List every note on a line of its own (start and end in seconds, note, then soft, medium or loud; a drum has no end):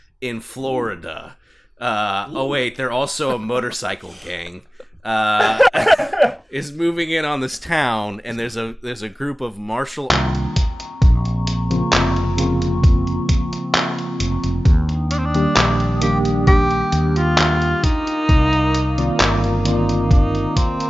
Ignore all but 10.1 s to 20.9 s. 10.10 10.45 C2 loud
10.10 10.53 D#3 medium
10.10 10.53 G3 medium
10.10 10.54 A#3 medium
10.10 10.54 D4 medium
10.10 10.55 F4 medium
10.10 10.53 G5 medium
10.10 14.62 A#5 medium
10.10 10.53 D#6 medium
10.10 clap loud
10.10 closed hi-hat medium
10.35 closed hi-hat soft
10.56 14.62 C4 medium
10.56 14.61 C#6 medium
10.56 kick medium
10.56 closed hi-hat medium
10.80 closed hi-hat medium
11.02 11.82 A#1 loud
11.02 kick loud
11.02 closed hi-hat medium
11.25 closed hi-hat soft
11.47 closed hi-hat medium
11.70 12.33 C#3 medium
11.70 12.33 F3 medium
11.70 12.33 A#3 medium
11.70 12.33 C4 medium
11.70 12.33 F4 medium
11.70 closed hi-hat medium
11.92 13.18 F1 medium
11.92 clap loud
11.92 closed hi-hat medium
12.16 closed hi-hat soft
12.37 14.62 C#3 medium
12.37 14.63 F3 medium
12.37 14.63 A#3 medium
12.37 14.63 C4 medium
12.37 14.64 F4 medium
12.37 closed hi-hat medium
12.62 closed hi-hat medium
12.84 kick loud
12.84 closed hi-hat medium
13.07 closed hi-hat soft
13.29 kick medium
13.29 closed hi-hat medium
13.53 closed hi-hat medium
13.75 clap loud
13.75 closed hi-hat soft
13.98 closed hi-hat soft
14.20 14.36 F1 medium
14.20 closed hi-hat medium
14.44 14.59 F1 medium
14.44 closed hi-hat soft
14.65 15.45 D#2 loud
14.65 17.80 D4 medium
14.65 17.80 G5 medium
14.65 17.80 D#6 medium
14.65 kick loud
14.65 closed hi-hat soft
14.89 closed hi-hat soft
15.11 15.20 D4 loud
15.11 closed hi-hat medium
15.18 15.27 C4 medium
15.26 16.02 D4 loud
15.34 15.96 D#3 medium
15.34 15.97 G3 medium
15.34 15.97 A#3 medium
15.34 15.97 D4 medium
15.34 15.97 G4 medium
15.34 closed hi-hat soft
15.56 16.82 A#1 medium
15.56 clap loud
15.56 closed hi-hat medium
15.80 closed hi-hat soft
16.01 17.81 D#3 medium
16.01 17.81 G3 medium
16.01 17.81 A#3 medium
16.01 17.82 D4 medium
16.01 16.18 G4 loud
16.01 17.82 G4 medium
16.01 closed hi-hat medium
16.25 closed hi-hat medium
16.47 17.09 G4 loud
16.47 kick loud
16.47 closed hi-hat soft
16.71 closed hi-hat soft
16.92 17.72 D#2 medium
16.92 closed hi-hat medium
17.09 17.18 G4 medium
17.16 17.85 F4 loud
17.16 closed hi-hat medium
17.38 clap loud
17.38 closed hi-hat soft
17.62 closed hi-hat soft
17.83 19.39 D#4 loud
17.83 20.90 A#4 medium
17.83 20.90 F5 medium
17.83 20.90 A#5 medium
17.83 20.90 D6 medium
17.83 kick medium
17.83 closed hi-hat medium
18.07 closed hi-hat soft
18.29 19.09 C2 loud
18.29 kick loud
18.29 closed hi-hat soft
18.53 closed hi-hat soft
18.75 closed hi-hat medium
18.97 19.60 D#3 medium
18.97 19.60 A#3 medium
18.97 19.60 C4 medium
18.97 19.61 F4 loud
18.97 19.60 D5 medium
18.97 closed hi-hat medium
19.20 20.45 G1 medium
19.20 clap loud
19.20 closed hi-hat medium
19.44 closed hi-hat soft
19.64 20.90 D#3 medium
19.64 20.90 A#3 medium
19.64 20.90 C4 medium
19.64 20.08 D#4 medium
19.64 20.90 F4 medium
19.64 20.90 D5 medium
19.64 closed hi-hat medium
19.89 closed hi-hat medium
20.11 20.58 D#4 loud
20.11 kick loud
20.11 closed hi-hat medium
20.35 closed hi-hat soft
20.56 20.90 C4 medium
20.56 kick medium
20.56 closed hi-hat medium
20.80 closed hi-hat medium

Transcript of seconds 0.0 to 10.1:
in Florida. Uh, oh wait, they're also a motorcycle gang. Uh, is moving in on this town, and there's a there's a group of martial